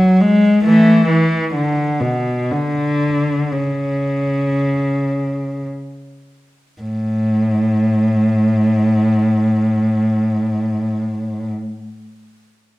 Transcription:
Already playing: F#3
0.21 G#3
0.64 E3 A3
1.07 E3
1.55 D3
2.00 B2
2.51 D3
3.52 C#3
6.82 A2

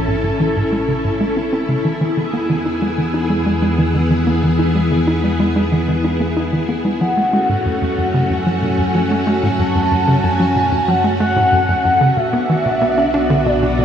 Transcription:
Already playing: A1 C#4 E4 A4
0.08 A2
0.24 A2
0.40 E3
0.56 A2
0.72 A3
0.88 C#3
1.05 A2
1.21 A3
1.37 C#4
1.53 C#4
1.69 C#3
1.85 E2 E3 B3 G#4
2.01 E3
2.17 E3
2.33 B3
2.50 E3
2.66 E4
2.82 G#3
2.98 E3
3.14 E4
3.30 G#3
3.46 G#3
3.62 G#3
3.78 E3
3.94 E3
4.11 E3
4.27 B3
4.43 E3
4.59 E4
4.75 G#3
4.91 E3
5.07 E4
5.24 G#3
5.40 G#3
5.56 G#3
5.72 E3
5.88 E3
6.04 E4
6.20 B3
6.37 E4
6.53 E3
6.69 B3
6.85 G#3
7.01 F#2 F#3 A3 C#4 F#4 F#5
7.17 A3
7.33 A3
7.49 A2
7.66 F#2
7.82 F#2
7.98 F#2
8.14 C#3
8.30 F#2 G#5
8.46 F#3
8.62 B2
8.79 F#2
8.95 F#3
9.11 A3
9.27 A3
9.43 A2
9.59 F#2 A5
9.75 F#2
9.91 F#2
10.08 C#3
10.24 F#2 G#5
10.40 F#3
10.56 B2
10.72 F#2
10.88 F#3 F#5
11.04 A3
11.20 A3 F#5
11.36 A2
11.53 F#2
11.69 F#2
11.85 F#2
12.01 C#3
12.17 B1 B2 B3 D4 F#4 E5
12.33 B3
12.50 E3
12.66 B2
12.82 B3
12.98 D4
13.14 D4
13.30 D3
13.46 B2 D5
13.63 B2
13.79 B2

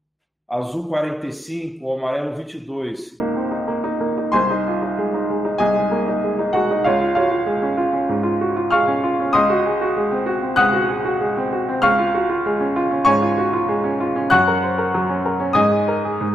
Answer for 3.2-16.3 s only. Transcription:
Already playing: C#2 D#4 F4 G4 D#5 G5
3.20 A#3
3.36 C4
3.51 D#4
3.68 A#3
3.84 D#4
4.01 A#3
4.18 D#4
4.32 C2 C5 G#5 C6
4.50 D#4
4.68 F4
4.82 D#4
4.98 G#3
5.14 D#4
5.30 G#3
5.45 D#4
5.58 C2 G#4 D#5 G#5
5.76 G#3
5.91 A#3
6.08 D#4
6.24 G#3
6.39 D#4
6.53 G#3 F#4 F#5
6.71 D#4
6.84 C#2 F4 C#5 F5
7.01 F4
7.15 F4 F#4 C#5 F5
7.31 F4
7.46 G#3
7.62 C#4
7.77 F4
7.93 C#4
8.09 G#2
8.23 F4
8.41 F#4
8.56 F4
8.70 G#3 F5 C#6 F6
8.88 C#4
9.03 F4
9.20 C#4
9.33 C#2 D#5 C6 D#6
9.50 F#4
9.66 G#4
9.81 F#4
9.97 G#3
10.11 C4
10.26 F#4
10.42 C4
10.56 C#2 F#5 D#6 F#6
10.73 F#4
10.89 G#4
11.05 F#4
11.21 G#3
11.37 C4
11.52 F#4
11.69 C4
11.82 C#2 F5 C#6 F6
11.99 F4
12.14 F#4
12.29 F4
12.46 G#3
12.60 C#4
12.76 F4
12.91 C#4
13.05 G#2 C#5 G#5 C#6
13.22 F4
13.38 F#4
13.53 F4
13.69 G#3
13.84 C#4
14.00 F4
14.16 C#4
14.30 F#2 F#5 C#6 F#6
14.47 A#4
14.63 C5
14.78 A#4
14.94 F#3
15.09 C#4
15.25 A#4
15.40 C#4
15.53 G#2 D#5 G#5 D#6
15.72 G#4
15.88 A#4
16.05 G#4
16.21 G#2

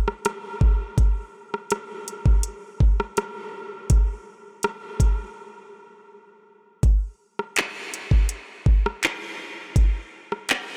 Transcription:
0.08 cross-stick
0.25 cross-stick, closed hi-hat
0.61 kick
0.98 kick, closed hi-hat
1.54 cross-stick
1.70 cross-stick, closed hi-hat
2.08 closed hi-hat
2.26 kick
2.43 closed hi-hat
2.80 kick
3.00 cross-stick
3.17 cross-stick, closed hi-hat
3.90 kick, closed hi-hat
4.63 cross-stick, closed hi-hat
5.00 kick, closed hi-hat
6.83 kick, closed hi-hat
7.39 cross-stick
7.56 clap, closed hi-hat
7.94 closed hi-hat
8.11 kick
8.29 closed hi-hat
8.66 kick
8.86 cross-stick
9.03 clap, closed hi-hat
9.76 kick, closed hi-hat
10.32 cross-stick
10.49 clap, closed hi-hat

